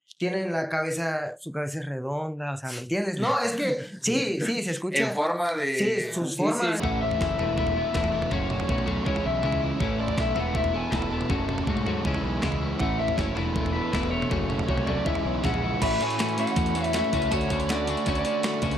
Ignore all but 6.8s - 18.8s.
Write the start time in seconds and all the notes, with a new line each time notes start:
6.82 A1 A2 E3 A3 C#4 E4 A4 F#5, kick, floor tom
7.01 A3 C#4 E4 A4 E5
7.11 floor tom
7.20 F#1 E3 A3 C#4 E4 A4, kick, snare
7.38 E1 E2 B2 E3 A3 B3 E4 A4, floor tom
7.57 E3 A3 B3 E4 E5, kick
7.67 floor tom
7.76 E3 A3 B3 E4 A4
7.94 E1 E2 B2 E3 A3 B3 E4 A4, kick, snare, mid tom
8.04 floor tom
8.12 E3 A3 B3 E4
8.22 mid tom
8.30 F#1 F#2 C#3 F#3 A3 C#4 F#4 C#5, kick, floor tom
8.49 F#3 A3 C#4 F#4, mid tom
8.60 floor tom
8.68 B1 F#3 A3 C#4 F#4, kick
8.78 mid tom
8.86 F#2 C#3 F#3 A3 C#4 F#4, floor tom
8.91 C#4
9.04 C#2 C#3 E3 G#3 C#4 E4 C#5, kick
9.10 G#4
9.16 floor tom
9.24 B1 G#3 C#4 E4 G#4 E5
9.43 C#2 C#3 E3 G#3 C#4 E4 G#4, mid tom
9.52 floor tom
9.61 G#3 C#4 E4
9.79 A1 A2 E3 A3 C#4 E4 A4 C#5, kick, floor tom
9.98 A3 C#4 E4 A4 D5
10.08 floor tom
10.17 B1 E3 A3 C#4 E4 A4 E5, kick, snare
10.35 E1 E2 B2 E3 A3 B3 E4 A4, floor tom
10.39 F#5
10.54 E3 A3 B3 E4 E5, kick
10.64 floor tom
10.73 E3 A3 B3 E4 A4 G#5
10.90 E1 E2 B2 E3 A3 B3 E4, kick, snare, mid tom
10.96 A4 A5
11.02 floor tom
11.10 E3 A3 B3 E4 A5
11.21 mid tom
11.28 F#1 F#2 C#3 F#3 A3 C#4 F#4, kick, floor tom
11.33 A4
11.48 F#3 A3 C#4 F#4 A4, mid tom
11.58 floor tom
11.67 G#2 F#3 A3 C#4 F#4 A4, kick
11.77 mid tom
11.85 F#2 C#3 F#3 A3 C#4 F#4 A4, floor tom
12.05 C#2 C#3 E3 G#3 C#4 E4 G#4, kick
12.15 floor tom
12.23 B1 G#3 C#4 E4 G#4
12.42 C#2 C#3 E3 G#3 C#4 E4 G#4, kick, snare, mid tom
12.52 floor tom
12.61 G#3 C#4 E4
12.79 A1 A2 E3 A3 C#4 E4 A4 F#5, kick, floor tom
12.99 A3 C#4 E4 A4 E5
13.08 floor tom
13.17 F#1 E3 A3 C#4 E4 A4 C#5, kick, snare
13.35 E1 E2 B2 E3 A3 B3 E4 A4 B4, floor tom
13.55 E3 A3 B3 E4, kick
13.66 floor tom
13.72 E3 A3 B3 E4 A4 B4
13.92 E1 E2 B2 E3 A3 B3 E4 B4, kick, snare, mid tom
13.96 A4
14.03 floor tom
14.10 E3 A3 B3 E4 C#5
14.22 mid tom
14.30 F#1 F#2 C#3 F#3 A3 C#4 F#4, kick, floor tom
14.34 A4
14.49 F#3 A3 C#4 F#4 A4, mid tom
14.59 floor tom
14.67 C2 F#3 A3 C#4 F#4 C#5, kick
14.71 A4
14.78 mid tom
14.86 F#2 C#3 F#3 A3 C#4 F#4 A4 D5, floor tom
15.05 C#2 C#3 E3 G#3 C#4 E4 G#4 E5, kick
15.15 floor tom
15.24 B1 G#3 C#4 E4 G#4
15.43 A#1 C#3 E3 G#3 C#4 E4 G#4 F#5, kick, snare, mid tom
15.54 floor tom
15.62 G#3 C#4 E4
15.81 A1 A2 E3 A3 C#4 F#4 E5 B5, kick, closed hi-hat, crash
16.00 A2 E3 A3 C#4 F#4 G#5, closed hi-hat
16.10 closed hi-hat
16.18 A2 E3 A3 C#4 F#4, snare, closed hi-hat
16.29 closed hi-hat
16.37 A2 E3 A3 C#4 F#4 F#5, closed hi-hat
16.47 closed hi-hat
16.56 E2 A2 E3 A3 C#4 F#4, kick, closed hi-hat
16.66 closed hi-hat
16.74 A2 E3 A3 C#4 F#4, closed hi-hat
16.84 E5, closed hi-hat
16.93 A2 E3 A3 C#4 F#4, snare, closed hi-hat
16.98 E5
17.04 snare
17.13 C#2 A2 E3 A3 C#4 F#4, kick, closed hi-hat
17.22 closed hi-hat
17.31 D2 D3 A3 C#4 D4 F#4 C#5 A5, kick, closed hi-hat
17.41 closed hi-hat
17.50 D2 D3 A3 C#4 D4 F#4, kick, closed hi-hat
17.60 closed hi-hat
17.69 D3 A3 C#4 D4 F#4 D5, snare, closed hi-hat
17.87 D3 A3 C#4 D4 F#4, closed hi-hat
17.97 closed hi-hat
18.06 D2 D3 A3 C#4 D4 F#4 D5, kick, closed hi-hat
18.15 closed hi-hat
18.25 D3 A3 C#4 D4 F#4, closed hi-hat
18.43 D3 A3 C#4 D4 F#4, snare, closed hi-hat
18.54 snare
18.62 C#2 D3 A3 C#4 D4 F#4, kick, closed hi-hat
18.71 closed hi-hat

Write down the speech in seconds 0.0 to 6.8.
Tienen la cabeza, su cabeza es redonda, o sea, ¿me entiendes? No, es que sí, sí, se escucha. En forma de. Sí, sus Sí, formas.